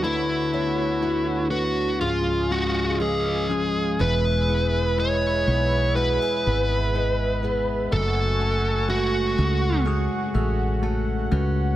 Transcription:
<<
  \new Staff \with { instrumentName = "Analog synth pad" } { \time 4/4 \key e \mixolydian \tempo 4 = 61 << { <d, cis''>2 <cis, eis''>2 | e''1 | gis''2 r2 | } \\ { <d a fis'>2 <cis gis gis'>2 | <gis' b' b''>1 | <fis' fis'' cis'''>1 | } >> }
  \new Staff \with { instrumentName = "Lead electric guitar" } { \time 4/4 \key e \mixolydian e'4. fis'8 eis'8 fis'8 gis'4 | b'4 cis''4 b'2 | a'4 fis'4 r2 | }
  \new Staff \with { instrumentName = "Tine electric piano" } { \time 4/4 \key e \mixolydian <a d' b'>8 <a d' cis''>8 <a d' e'>8 <a d' b'>8 <eis cis' gis'>8 <gis cis' eis''>8 <eis cis' b'>8 <eis cis' gis'>8 | <gis e' b'>8 <gis e' b'>8 <gis e' b'>8 <gis e' b'>8 <gis e' b'>8 <gis e' b'>8 <gis e' b'>8 <gis e' gis'>8 | <a fis' a'>8 <a fis' a'>8 <gis fis' b'>8 <gis fis' gis'>8 <gis fis' gis'>8 <fis' gis' a'>8 <a fis' a'>8 <gis fis' b'>8 | }
  \new Staff \with { instrumentName = "Tine electric piano" } { \clef bass \time 4/4 \key e \mixolydian <d, d>2 <cis, gis,>2 | b,4. r2 r8 | cis4. r4 e''16 fis''16 a''4 | }
  \new Staff \with { instrumentName = "Steel-string acoustic guitar" } { \time 4/4 \key e \mixolydian d8 b8 fis'8 b8 cis8 cis'8 gis8 eis'8 | <e, gis'>8 b8 gis8 b8 fis'16 gis'16 b8 gis8 b8 | fis,8 cis'8 a8 cis'8 gis'8 cis'8 a8 cis'8 | }
  \new Staff \with { instrumentName = "Fretless electric bass" } { \clef bass \time 4/4 \key e \mixolydian r1 | e,,4. b,,8. r16 gis,,4. | fis,,4. cis,8. r16 a,,4 cis,8 | }
>>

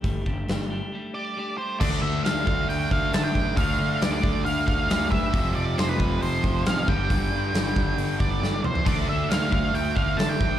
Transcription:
<<
  \new Staff \with { instrumentName = "Lead electric guitar" } { \time 4/4 \key d \minor \tempo 4 = 136 r2 r8 d''4 c''8 | d''8 e''8 f''8 f''8 g''8 f''8 a''16 g''8. | f''4 d''16 d''8. f''8 f''4 e''8~ | e''8 d''8 c''16 b'8. c''4 f''8 g''8~ |
g''2~ g''8 d''4 c''8 | d''8 e''8 f''8 f''8 g''8 f''8 a''16 g''8. | }
  \new Staff \with { instrumentName = "Clean electric guitar" } { \time 4/4 \key d \minor <g a d' g'>8 <a d' g'>8 <g a d' g'>8 <g a d' g'>8 <g a d' g'>8 <a d' g'>8 <g a d' g'>8 <a d' g'>8 | r1 | r1 | r1 |
r1 | r1 | }
  \new Staff \with { instrumentName = "Distorted electric guitar" } { \clef bass \time 4/4 \key d \minor r1 | <d a d'>1 | <d a d'>1 | <f, c f>2.~ <f, c f>8 <g, d g>8~ |
<g, d g>2.~ <g, d g>8 r8 | <d a d'>1 | }
  \new Staff \with { instrumentName = "Overdriven electric guitar" } { \clef bass \time 4/4 \key d \minor r1 | <d a d'>1 | <d a d'>1 | <f, c f>2.~ <f, c f>8 <g, d g>8~ |
<g, d g>2.~ <g, d g>8 r8 | <d a d'>1 | }
  \new Staff \with { instrumentName = "Picked electric bass" } { \clef bass \time 4/4 \key d \minor g,,8 g,,8 g,,4 r2 | d,8 d,8 d,4 d,8 d,8 d8 a,,8 | d,8 d8 d,8 d,8 d,8 d,8 d,8 g,8 | f,,8 f,,8 f,,4 f,,8 f,,8 a,,8 g,,8 |
g,,8 g,8 g,,8 g,,8 g,,8 g,,8 g,,8 e,8 | d,8 d,8 d,4 d,8 d,8 d8 a,,8 | }
  \new DrumStaff \with { instrumentName = "Drums" } \drummode { \time 4/4 <hho bd>8 bd8 <hho sn>4 r4 r4 | <cymc bd>4 <hho sn>8 bd8 hho8 bd8 <hho sn>8 bd8 | <hho bd>4 <hho sn>8 bd8 hho8 bd8 <hho sn>8 bd8 | <hho bd>4 <hho sn>8 bd8 hho8 bd8 <hho sn>8 bd8 |
<hho bd>4 <hho sn>8 bd8 hho8 bd8 sn8 toml16 tomfh16 | <cymc hho bd>4 <hho sn>8 bd8 hho8 bd8 <hho sn>8 bd8 | }
>>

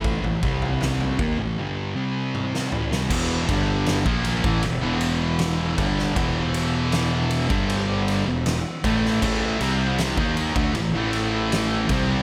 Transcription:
<<
  \new Staff \with { instrumentName = "Distorted electric guitar" } { \clef bass \time 4/4 \key e \minor \tempo 4 = 78 <a, e a>16 <a, e>16 <c g c'>4 <dis ais>16 <a, e>16 <g, d g>8 <c g c'>4 <a, e>16 <c g>16 | <e, b, e>8 <g, d g>8. <ais, f ais>8 <a, e>16 <e, b,>16 <e, b, e>4~ <e, b, e>16 <g, d g>8 | <e, b, e>4.~ <e, b, e>16 <g, d g>4 <e, b,>8 r16 <a, e a>8 | <a, e a>8 <c g c'>8. <dis ais dis'>8 <d a>16 <a, e>16 <a, e a>4~ <a, e a>16 <c g c'>8 | }
  \new Staff \with { instrumentName = "Distorted electric guitar" } { \clef bass \time 4/4 \key e \minor <a, e a>16 <a, e>16 <c g c'>4 <dis ais>16 <a, e>16 <g, d g>8 <c g c'>4 <a, e>16 <c g>16 | <e, b, e>8 <g, d g>8. <ais, f ais>8 <a, e>16 <e, b,>16 <e, b, e>4~ <e, b, e>16 <g, d g>8 | <e, b, e>4.~ <e, b, e>16 <g, d g>4 <e, b,>8 r16 <a, e a>8 | <a, e a>8 <c g c'>8. <dis ais dis'>8 <d a>16 <a, e>16 <a, e a>4~ <a, e a>16 <c g c'>8 | }
  \new Staff \with { instrumentName = "Distorted electric guitar" } { \clef bass \time 4/4 \key e \minor r1 | <e, b, e>8 <g, d g>8. <ais, f ais>8 <a, e>16 <e, b,>16 <e, b, e>4~ <e, b, e>16 <g, d g>8 | <e, b, e>4.~ <e, b, e>16 <g, d g>4 <e, b,>8 r16 <a, e a>8 | <a, e a>8 <c g c'>8. <dis ais dis'>8 <d a>16 <a, e>16 <a, e a>4~ <a, e a>16 <c g c'>8 | }
  \new Staff \with { instrumentName = "Fingered electric bass" } { \clef bass \time 4/4 \key e \minor a,,16 a,,16 c,4 dis,16 a,,16 r2 | e,,8 g,,8. ais,,8 a,,16 e,,16 e,,4~ e,,16 g,,8 | e,,4.~ e,,16 g,,4 e,,8 r16 a,,8 | a,,8 c,8. dis,8 d,16 a,,16 a,,4~ a,,16 c,8 | }
  \new DrumStaff \with { instrumentName = "Drums" } \drummode { \time 4/4 <bd tomfh>16 tomfh16 bd16 tomfh16 <sn tomfh>16 tomfh16 <bd tomfh>8 r4 tommh16 sn16 toml16 sn16 | <cymc bd>8 <bd cymr>8 <cymr sn>16 bd16 cymr16 bd16 cymr8 cymr8 <cymr sn>8 <bd cymr>16 sn16 | <bd cymr>8 cymr8 <cymr sn>8 cymr16 bd16 cymr8 cymr8 <cymr sn>8 <bd cymr>16 sn16 | <cymc bd>8 cymr8 <cymr sn>16 bd16 cymr16 bd16 cymr8 cymr8 <cymr sn>8 <bd cymr>8 | }
>>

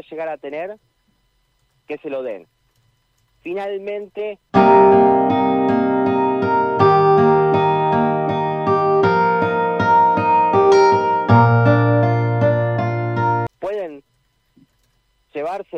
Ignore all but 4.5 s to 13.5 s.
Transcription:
\new Staff \with { instrumentName = "Steel-string acoustic guitar" } { \time 6/8 \key c \minor \tempo 4. = 53 << { <g bes ees' bes'>8 bes8 ees'8 bes8 ees'8 bes'8 | g'8 bes8 ees'8 bes8 ees'8 g'8 | bes'8 ees'8 bes'8 ees'8 g'16 bes'16 bes'8 | bes'8 d'8 f'8 d'8 f'8 bes'8 | } \\ { c2. | ees2. | f2. | bes,2. | } >> }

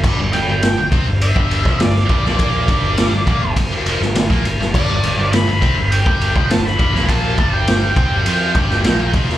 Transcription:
<<
  \new Staff \with { instrumentName = "Lead electric guitar" } { \time 4/4 \key c \lydian \tempo 4 = 102 r8 g''4 r8 e''4 d''4 | d''2 r2 | d''4 b''4 g''4 a''16 b''8. | a''8. g''8. g''2 r8 | }
  \new Staff \with { instrumentName = "Distorted electric guitar" } { \clef bass \time 4/4 \key c \lydian <g, g>16 g,16 g,16 g,16 g,16 g,16 <c c'>16 g,8 <g, g>8 <f, f>16 g,8 <g, g>16 <bes, bes>16~ | <bes, bes>8 <g, g>8. g,16 <bes, bes>16 g,16 g,16 r16 <f, f>16 g,16 g,16 <bes, bes>16 g,16 g,16 | <g, g>16 g,16 g,16 g,16 g,16 g,16 <c c'>16 g,8 <g, g>8 <f, f>16 g,8 <g, g>16 <bes, bes>16 | <bes, bes>8 <g, g>4 <c c'>16 <g, g>16 <f f'>8 <g, g>8 <bes, bes>8 <f, f>8 | }
  \new Staff \with { instrumentName = "Picked electric bass" } { \clef bass \time 4/4 \key c \lydian g,,16 g,,16 g,,16 g,,16 g,,16 g,,16 c,16 g,,8 g,,8 f,,16 g,,8 g,,16 bes,,16~ | bes,,8 g,,8. g,,16 bes,,16 g,,16 g,,16 r16 f,,16 g,,16 g,,16 bes,,16 g,,16 g,,16 | g,,16 g,,16 g,,16 g,,16 g,,16 g,,16 c,16 g,,8 g,,8 f,,16 g,,8 g,,16 bes,,16 | bes,,8 g,,4 c,16 g,,16 f,8 g,,8 bes,,8 f,,8 | }
  \new DrumStaff \with { instrumentName = "Drums" } \drummode { \time 4/4 <cymc bd>8 cymr8 <cymr sn>8 <bd cymr>8 cymr16 bd16 cymr16 <bd sn>16 <cymr sn>16 sn16 <bd cymr>16 sn16 | <bd cymr>8 <bd cymr>8 <cymr sn>8 <bd cymr>8 <bd cymr>8 cymr16 sn16 <cymr sn>16 <bd sn>16 cymr16 sn16 | <cymc bd>8 cymr8 <cymr sn>8 <bd cymr>8 cymr16 bd16 cymr16 bd16 <cymr sn>16 sn16 <bd cymr>16 sn16 | <bd cymr>8 <bd cymr>8 <cymr sn>8 <bd cymr>8 cymr8 <bd cymr>16 sn16 <cymr sn>8 <bd cymr>16 sn16 | }
>>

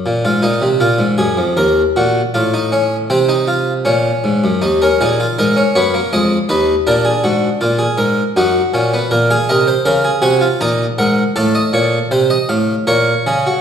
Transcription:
<<
  \new Staff \with { instrumentName = "Harpsichord" } { \time 3/4 \key ees \minor \tempo 4 = 80 << { r16 f'16 ees'8 f'8 aes'8 bes'8 ges'8 | f'16 ees'16 des'8 c'16 ees'16 f'8 des'4 | ees'16 des'16 ees'16 f'16 ees'16 des'16 ces'16 bes16 aes8 ees'8 | d'4 f'4 ees'8 des'16 ces'16 |
r16 f''16 ees''8 f''8 aes''8 bes''8 ges''8 | f''16 ees''16 des''8 r16 ees''16 f''8 des''4 | } \\ { r2. | r2. | r16 bes'16 aes'8 bes'8 des''8 ees''8 ces''8 | bes'16 aes'16 ges'8 r16 aes'16 bes'8 ges'4 |
bes'16 aes'16 bes'16 c''16 bes'16 aes'16 ges'16 f'16 ees'8 bes'8 | a'4 c''4 bes'8 aes'16 ges'16 | } >> }
  \new Staff \with { instrumentName = "Harpsichord" } { \clef bass \time 3/4 \key ees \minor bes,16 aes,16 bes,16 c16 bes,16 aes,16 ges,16 f,16 ees,8 bes,8 | a,4 c4 bes,8 aes,16 ges,16 | ees,8 bes,8 aes,8 ges,8 f,8 ees,8 | bes,8 aes,8 bes,8 aes,8 ges,8 bes,8 |
bes,8 c8 des8 c8 bes,8 aes,8 | a,8 bes,8 c8 a,8 bes,8 des8 | }
>>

